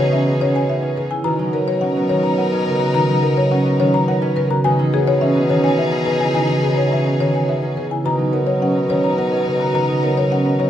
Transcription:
Already playing: B2 C#3 D#3 E3 B3 C#4 D#4 G#4
0.00 C#5
0.12 E3 C#4 E5
0.26 B3 G#4
0.40 D#3 C#4 C#5
0.55 C#5 G#5
0.68 B3 G#4 E5
0.82 C#4 B4
0.96 C#3 G#4 B4
1.11 E4 G#5
1.24 B2 D#3 D#4 A#4 A#5
1.39 F#3 D#4
1.53 B3 A#4 C#5
1.68 A#4 C#5
1.81 F#3 C#4 F#5
1.96 B3 A#4
2.09 D#3 C#4 C#5
2.23 C#5 A#5
2.38 B3 A#4 F#5
2.53 C#4 B4
2.65 C#3 A#4 B4
2.80 F#4 A#5
2.94 D#3 D#4 A#5
3.09 F#3 D#4
3.23 B3 A#4 C#5
3.37 A#4 C#5
3.51 F#3 C#4 F#5
3.65 B3 A#4
3.80 D#3 C#4 C#5
3.94 C#5 A#5
4.08 B3 A#4 F#5
4.22 C#4 B4
4.36 C#3 A#4 B4
4.51 F#4 A#5
4.64 B2 D#3 D#4 G#4 G#5
4.79 E3 D#4
4.93 B3 G#4 C#5
5.07 G#4 C#5
5.21 E3 C#4 E5
5.36 B3 G#4
5.49 D#3 C#4 C#5
5.64 C#5 G#5
5.78 B3 G#4 E5
5.92 C#4 B4
6.06 C#3 G#4 B4
6.20 E4 G#5
6.34 D#3 D#4 G#5
6.49 E3 D#4
6.63 B3 G#4 C#5
6.77 G#4 C#5
6.91 E3 C#4 E5
7.05 B3 G#4
7.20 D#3 C#4 C#5
7.34 C#5 G#5
7.48 B3 G#4 E5
7.62 C#4 B4
7.76 C#3 G#4 B4
7.90 E4 G#5
8.05 B2 D#3 D#4 A#4 A#5
8.18 F#3 D#4
8.33 B3 A#4 C#5
8.47 A#4 C#5
8.60 F#3 C#4 F#5
8.75 B3 A#4
8.89 D#3 C#4 C#5
9.03 C#5 A#5
9.17 B3 A#4 F#5
9.32 C#4 B4
9.46 C#3 A#4 B4
9.60 F#4 A#5
9.74 D#3 D#4 A#5
9.89 F#3 D#4
10.03 B3 A#4 C#5
10.16 A#4 C#5
10.30 F#3 C#4 F#5
10.45 B3 A#4
10.59 D#3 C#4 C#5

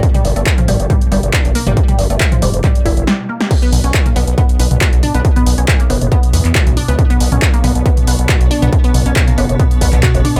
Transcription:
Already playing: B2 B3
0.03 kick, closed hi-hat
0.14 G3, closed hi-hat, mid tom
0.25 G1, open hi-hat
0.36 G1 A3, closed hi-hat
0.46 kick, clap, closed hi-hat
0.58 F3, closed hi-hat, mid tom
0.68 G1 G3, mid tom, open hi-hat
0.80 G1, closed hi-hat
0.90 G3, kick, closed hi-hat, mid tom
1.01 closed hi-hat
1.12 G1 G3, open hi-hat
1.23 G1, closed hi-hat
1.33 D4, kick, clap, closed hi-hat
1.45 G1, closed hi-hat
1.55 A#3, open hi-hat
1.67 G1 G3, closed hi-hat, mid tom
1.77 kick, closed hi-hat
1.88 G3, closed hi-hat, mid tom
1.99 G1, open hi-hat
2.10 G1 A3, closed hi-hat
2.20 kick, clap, closed hi-hat
2.32 F3, closed hi-hat, mid tom
2.42 F1 G3, mid tom, open hi-hat
2.54 F1, closed hi-hat
2.64 G3, kick, clap, closed hi-hat, mid tom
2.75 closed hi-hat
2.85 G1 E4, kick, open hi-hat
2.97 G1, closed hi-hat
3.07 G3, snare
3.29 A#3
3.41 G4, snare
3.51 B2 B3, kick, closed hi-hat, crash
3.62 B3, closed hi-hat
3.72 B1, mid tom, open hi-hat
3.84 B1 C#4, closed hi-hat
3.94 kick, clap, closed hi-hat
4.06 A#3, closed hi-hat, mid tom
4.16 B1 B3, open hi-hat
4.27 B1, closed hi-hat
4.38 B3, kick, closed hi-hat, mid tom
4.49 closed hi-hat
4.59 B1 B3, open hi-hat
4.71 B1, closed hi-hat, mid tom
4.81 F#4, kick, clap, closed hi-hat
4.93 B1, closed hi-hat
5.03 D4, mid tom, open hi-hat
5.14 B1 B3, closed hi-hat
5.25 kick, closed hi-hat
5.36 B3, closed hi-hat, mid tom
5.46 B1, open hi-hat
5.58 B1 C#4, closed hi-hat
5.68 kick, clap, closed hi-hat, mid tom
5.80 A#3, closed hi-hat
5.90 F#1 B3, open hi-hat
6.01 F#1, closed hi-hat, mid tom
6.12 B3, kick, closed hi-hat
6.23 closed hi-hat
6.33 E2 B3, mid tom, open hi-hat
6.45 E2, clap, closed hi-hat
6.55 F#4, kick, clap, closed hi-hat
6.67 C#2, closed hi-hat, mid tom
6.77 D4, open hi-hat
6.88 C#2 B3, closed hi-hat
6.99 kick, closed hi-hat, mid tom
7.10 B3, closed hi-hat
7.20 B1, open hi-hat
7.32 B1 C#4, closed hi-hat, mid tom
7.42 kick, clap, closed hi-hat
7.54 A#3, closed hi-hat
7.64 B1 B3, mid tom, open hi-hat
7.75 B1, closed hi-hat
7.86 B3, kick, closed hi-hat
7.97 closed hi-hat, mid tom
8.07 B1 B3, open hi-hat
8.19 B1, closed hi-hat
8.29 F#4, kick, clap, closed hi-hat, mid tom
8.41 B1, closed hi-hat
8.51 D4, open hi-hat
8.62 B1 B3, closed hi-hat, mid tom
8.73 kick, closed hi-hat
8.84 B3, closed hi-hat
8.94 B1, mid tom, open hi-hat
9.06 B1 C#4, closed hi-hat
9.16 kick, clap, closed hi-hat
9.28 A#3, closed hi-hat, mid tom
9.38 F#1 B3, open hi-hat
9.49 F#1, closed hi-hat
9.60 B3, kick, closed hi-hat, mid tom
9.71 closed hi-hat
9.81 B1 B3, kick, open hi-hat
9.93 B1, clap, closed hi-hat, mid tom
10.03 F#4, kick, clap, closed hi-hat
10.15 F#1, closed hi-hat
10.25 D4, mid tom, open hi-hat
10.36 F#1 B3, closed hi-hat

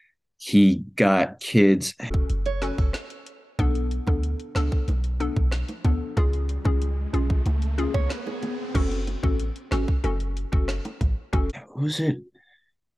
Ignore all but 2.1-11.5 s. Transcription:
Already playing: F1 C#4 F#4 A4
2.14 kick
2.30 F#1, closed hi-hat
2.46 C#5, closed hi-hat
2.62 C#4 F#4 A4 B4, snare, closed hi-hat
2.78 F#1 A4, kick
2.93 cross-stick, snare, closed hi-hat
3.10 closed hi-hat
3.26 closed hi-hat
3.59 B1 B3 D4 A4, kick, closed hi-hat, riser, high bongo
3.75 closed hi-hat
3.91 closed hi-hat
4.07 D2 B3 D4 A4, kick, high bongo
4.23 closed hi-hat
4.40 closed hi-hat
4.55 C#2 B3 D4 A4, cross-stick, snare, closed hi-hat
4.72 kick
4.88 B1, closed hi-hat, high bongo
5.04 closed hi-hat
5.20 B3 D4 A4, closed hi-hat
5.36 B1, kick
5.51 cross-stick, snare, closed hi-hat
5.68 closed hi-hat, high bongo
5.85 D2 B3 D4 A4, kick, closed hi-hat, low bongo
6.17 C#2 C#4 F4 G#4, kick, closed hi-hat, high bongo
6.33 closed hi-hat
6.49 closed hi-hat
6.65 C#2 C#4 F4 G#4, kick, high bongo
6.82 closed hi-hat
7.13 B1 C#4 F4 G#4, closed hi-hat
7.30 kick
7.46 C#2, closed hi-hat, high bongo
7.62 closed hi-hat
7.78 C#4 F4 G#4, closed hi-hat
7.94 C#2 C#5, kick, cross-stick
8.10 B4, cross-stick, snare, closed hi-hat
8.26 G#4, high bongo
8.43 closed hi-hat, low bongo
8.74 F#1 C#4 F#4 A4, kick, closed hi-hat, crash, high bongo
8.91 closed hi-hat
9.07 closed hi-hat, high bongo
9.23 A1 C#4 F#4 A4, kick
9.39 closed hi-hat
9.56 closed hi-hat
9.71 G#1 C#4 F#4 A4, cross-stick, snare, closed hi-hat, low bongo
9.88 kick
10.04 F#1 C#4 F#4 A4, closed hi-hat, high bongo
10.20 closed hi-hat
10.37 closed hi-hat
10.52 F#1 C#4 F#4 A4, kick
10.68 cross-stick, snare, closed hi-hat
10.85 closed hi-hat, high bongo
11.01 A1, kick, closed hi-hat, low bongo
11.33 F#1 C#4 F#4 A4, kick, closed hi-hat, high bongo
11.50 closed hi-hat

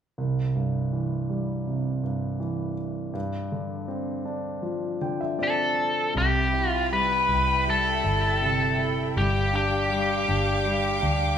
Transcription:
0.18 C2
0.55 G2
0.92 E3
1.30 G3
1.67 C3
2.04 G2
2.40 E3
3.14 G2
3.52 D3
3.88 C4
4.25 D4
4.62 F3
5.01 D3 G5
5.21 E5
5.39 C4 D5
5.43 A4
6.15 C2 C3 G4 E5 G5 B5
6.53 E4
6.70 F4
6.92 G3 B4
7.29 C2 E4
7.67 G3 A4
8.04 G1 E4
8.42 C3
8.78 E4
9.16 G1 G3 G4 F5 D6
9.53 D4 G4
9.90 G3
10.28 G1 D4
10.65 G3
11.02 D2 D4

